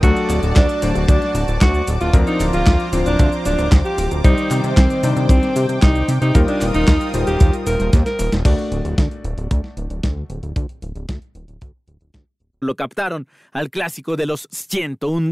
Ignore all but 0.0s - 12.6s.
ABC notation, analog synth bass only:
X:1
M:4/4
L:1/16
Q:1/4=114
K:Dphr
V:1 name="Analog synth bass" clef=bass
D,, z D,,, D,,, D,, z D,,, D,,, D,, z D,,, D,,, D,,2 D,,, D,,, | D,, z D,,, D,,, D,, z D,,, D,,, D,, z D,,, D,,, D,, z D,,, D,,, | C,, z C, C, C,, z C, C, C,, z C, C, C,,2 C, C, | E,, z E,,, E,,, E,, z E,,, E,,, E,, z E,,, E,,, E,, z E,,, E,,, |
D,, z D,,, D,,, D,, z D,,, D,,, D,, z D,,, D,,, D,,2 D,,, D,,, | D,, z D,,, D,,, D,, z D,,, D,,, D,, z D,,, D,,, D,, z D,,, D,,, |]